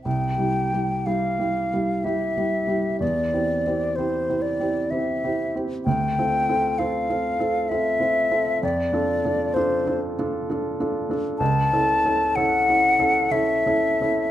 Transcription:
X:1
M:3/4
L:1/8
Q:1/4=64
K:C
V:1 name="Flute"
g2 f2 e2 | d2 c d e z | g2 f2 e2 | d2 c z3 |
[K:Alyd] a2 f2 e2 |]
V:2 name="Grand piano"
(3C,, [G,EG] [G,EG] (3[G,EG] [G,EG] [G,EG] (3[G,EG] [G,EG] [G,EG] | (3E,, [CEG] [CEG] (3[CEG] [CEG] [CEG] (3[CEG] [CEG] [CEG] | (3D,, [CFA] [CFA] (3[CFA] [CFA] [CFA] (3[CFA] [CFA] [CFA] | (3F,, [DFA] [DFA] (3[DFA] [DFA] [DFA] (3[DFA] [DFA] [DFA] |
[K:Alyd] (3C,, [CEA] [CEA] (3[CEA] [CEA] [CEA] (3[CEA] [CEA] [CEA] |]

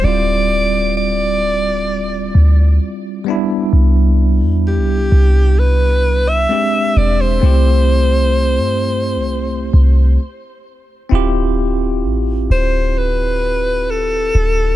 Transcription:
X:1
M:4/4
L:1/16
Q:1/4=65
K:Ddor
V:1 name="Alto saxophone"
d4 d8 z4 | z4 G4 B3 e3 d ^B- | ^B12 z4 | z6 c2 B4 A4 |]
V:2 name="Tine electric piano"
[G,CEF]12- [G,CEF]2 [G,B,DE]2- | [G,B,DE]12 [^G,^B,D=G]4 | [A,CEG]12 z4 | [CEFG]16 |]
V:3 name="808-style bass" clef=bass
D,,,8- D,,,2 D,,2 z4 | C,,3 E,,3/2 C,,3/2 C,,6 z2 E,,,2 | C,,4- C,, G,,2- G,,/2 C,,2- C,,/2 C,,2 z4 | D,,,4 A,,,2 D,,,8 D,,,2 |]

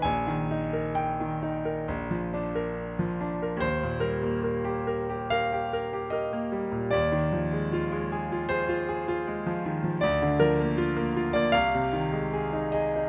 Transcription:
X:1
M:4/4
L:1/16
Q:1/4=75
K:Eb
V:1 name="Grand piano"
a4 g8 z4 | c2 B6 f4 e4 | d8 c8 | d2 B4- B d f6 e2 |]
V:2 name="Grand piano"
B,,, E, E B2 E, E B B,,, F, D B2 F, D B | E,, B,, G, B, B G B G B G B G B B, G, B,, | E,, E, F, A, F A, A F A F A F A, F, E, F, | D,, D, F, B, F B, F B, C,, C, E, A, A E A E |]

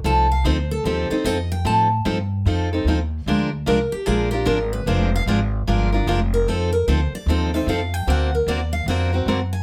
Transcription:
X:1
M:4/4
L:1/8
Q:"Swing" 1/4=149
K:Fmix
V:1 name="Steel-string acoustic guitar"
a f c A G c e g | a z6 z | z2 B G _A G B =B | c f z4 z B |
A B c d e =e f g | ^f ^A d ^e f3 _a |]
V:2 name="Steel-string acoustic guitar"
[F,CEA] z [F,CEA] z [F,CEA] [CEA] [F,CEA] z | [F,CEA] z [F,CEA] z [F,CEA] [CEA] [F,CEA] z | [F,_A,DFB] z [F,A,DFB] z [F,A,DFB] [DFB] [F,A,DFB] z | [F,_A,DFB] z [F,A,DFB] z [F,A,DFB] [DFB] [F,A,DFB] z |
[F,CEA] z [F,CEA] z [F,CEA] [CEA] [F,CEA] z | [D,^A,C^F^A] z [D,A,CFA] z [D,A,CFA] [CFA] [D,A,CFA] z |]
V:3 name="Upright bass" clef=bass
C,,2 D,,2 E,, z F,,2 | A,,2 G,,2 F,,2 E,,2 | D,,2 C,, z B,,,2 _A,,,2 | F,,,2 _A,,,2 G,,,2 F,,,2 |
F,,2 D,, z E,,2 F,,2 | D,,2 E,,2 ^E,,2 ^F,,2 |]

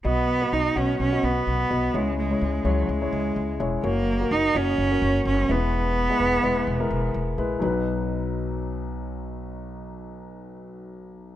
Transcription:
X:1
M:4/4
L:1/16
Q:"Swing 16ths" 1/4=127
K:B
V:1 name="Grand piano"
[B,Fd]2 z [B,Fd]2 z [B,Ff]2 z [B,Fd]4 z [B,Fd] z | [G,Ec]2 z [G,Ec]2 z [G,Ec]2 z [G,Ec]4 z [G,Ec] z | [A,Fc]2 z [A,FA]2 z [A,Fc]2 z [A,Fc]4 z [G,EB]2- | [G,EB]2 z [G,EB]2 z [G,EB]2 z [G,EA]4 z [G,EB] z |
[F,DB]16- | [F,DB]16 |]
V:2 name="Grand piano" clef=bass
B,,6 z8 z2 | C,6 z8 z2 | z12 z2 E,2- | E,4 z12 |
B,,,16- | B,,,16 |]
V:3 name="Cello"
B,4 D2 C2 C2 B,6 | G,2 G,4 F,2 G,6 z2 | A,4 D2 C6 C2 B,2- | B,12 z4 |
z16 | z16 |]
V:4 name="Upright bass" clef=bass
B,,,4 B,,,2 B,,,2 B,,,2 B,,,2 B,,,2 B,,,2 | C,,4 C,,2 C,,2 C,,2 C,,2 C,,2 E,,,2 | F,,,4 F,,,2 F,,,2 F,,,2 F,,,2 F,,,2 E,,,2- | E,,,4 E,,,2 E,,,2 E,,,2 E,,,2 E,,,2 A,,,2 |
B,,,16- | B,,,16 |]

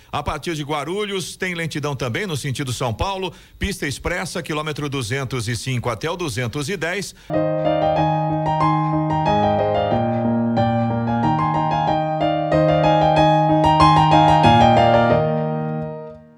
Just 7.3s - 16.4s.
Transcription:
X:1
M:2/4
L:1/16
Q:1/4=92
K:Eb
V:1 name="Grand piano"
[ce]2 [df] [eg] [ea]3 [gb] | [ac']3 [gb] [ea] [eg] [ce] [df] | [eg]4 [dg]3 [fa] | [gb] [ac'] [gb] [fa] [eg]2 [df]2 |
[ce] [df] [fa] [eg] [ea]3 [gb] | [ac'] [gb] [fa] [gb] [fa] [eg] [df] [Bd] | [Be]6 z2 |]
V:2 name="Grand piano" clef=bass
E,2 E2 E,2 E2 | E,2 E2 A,,2 A,2 | B,,2 B,2 B,,2 B,2 | E,2 E2 E,2 E2 |
E,2 E2 E,2 E2 | E,2 E2 B,,2 B,2 | [E,B,E]4 z4 |]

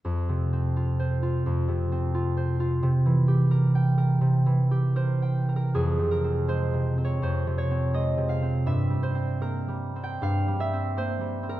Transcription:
X:1
M:4/4
L:1/16
Q:1/4=83
K:Fm
V:1 name="Harp"
z16 | z12 c3 B | A2 B2 c3 d c2 d2 e2 f2 | =e2 c2 B3 g f2 e2 c3 B |]
V:2 name="Harp"
(3F,,2 C,2 C2 (3F2 c2 F2 (3F,,2 C,2 C2 (3F2 c2 F2 | (3C,2 =E,2 G2 (3B2 g2 B2 (3C,2 E,2 G2 (3B2 g2 B2 | (3F,,2 C,2 C2 (3A,2 C,2 C2 (3F,,2 C,2 C2 (3A,2 C,2 C2 | (3G,,2 G,2 C2 (3B,2 G,2 C2 (3G,,2 G,2 C2 (3B,2 G,2 C2 |]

